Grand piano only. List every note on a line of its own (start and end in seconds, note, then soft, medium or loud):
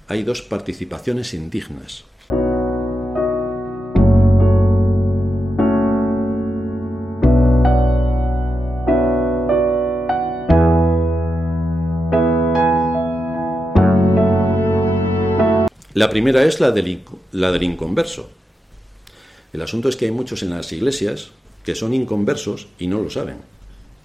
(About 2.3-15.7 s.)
2.30 3.92 B1 soft
2.30 3.92 B2 soft
2.30 2.32 B3 soft
2.30 3.52 B3 medium
2.30 2.32 D#4 soft
2.30 3.52 D#4 soft
2.30 2.32 F#4 soft
2.30 3.16 F#4 soft
2.30 2.33 C#5 medium
2.30 3.52 C#5 medium
2.30 3.15 D#5 medium
2.30 3.98 F#5 medium
2.30 3.97 G#5 medium
3.15 3.93 F#4 medium
3.15 3.99 D#5 medium
3.95 7.18 F#1 soft
3.95 7.18 F#2 soft
3.95 5.15 A3 medium
3.95 5.15 C#4 soft
3.95 3.98 F#4 medium
3.95 3.97 C#5 medium
3.95 4.35 C#5 medium
3.99 4.40 F#4 soft
3.99 4.40 A4 soft
4.40 5.57 F#4 soft
4.40 5.98 A4 soft
4.40 5.58 C#5 medium
5.58 6.78 A3 medium
5.58 6.78 C#4 medium
5.58 6.78 F#4 medium
5.58 6.79 C#5 medium
7.22 10.45 B1 soft
7.22 10.45 B2 soft
7.22 8.42 B3 medium
7.22 8.42 D4 medium
7.22 8.42 F#4 medium
7.22 8.42 B4 medium
7.22 7.62 E5 medium
7.27 7.65 C#5 soft
7.65 8.89 C#5 medium
7.65 9.24 D5 medium
7.65 8.90 F#5 medium
8.87 10.05 B3 medium
8.87 10.06 D4 medium
8.87 9.50 F#4 medium
8.87 10.06 B4 medium
8.87 10.47 C#5 medium
8.87 9.44 E5 medium
9.49 10.47 F#4 medium
9.49 10.05 D5 medium
10.09 10.51 F#5 medium
10.49 13.72 E2 medium
10.49 13.72 E3 medium
10.49 11.68 B3 medium
10.49 11.68 E4 medium
10.49 11.69 G#4 medium
10.49 12.53 B4 medium
10.49 11.68 E5 medium
10.49 12.54 G#5 medium
12.12 13.32 B3 medium
12.12 13.32 E4 medium
12.12 13.32 G#4 medium
12.12 12.93 E5 medium
12.55 13.73 B4 medium
12.55 13.33 G#5 loud
12.94 13.32 E5 medium
13.34 13.73 G#5 medium
13.75 15.68 F#1 medium
13.75 15.68 F#2 medium
13.75 14.95 A3 medium
13.75 14.95 E4 medium
13.75 14.95 F#4 medium
13.75 14.16 A4 medium
13.75 14.95 C#5 medium
13.75 14.19 F#5 medium
14.17 15.38 A4 medium
14.17 15.38 E5 medium
15.38 15.68 A3 medium
15.38 15.68 E4 medium
15.38 15.68 F#4 medium
15.38 15.68 A4 medium
15.38 15.68 E5 medium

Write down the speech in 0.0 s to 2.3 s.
Hay dos participaciones indignas.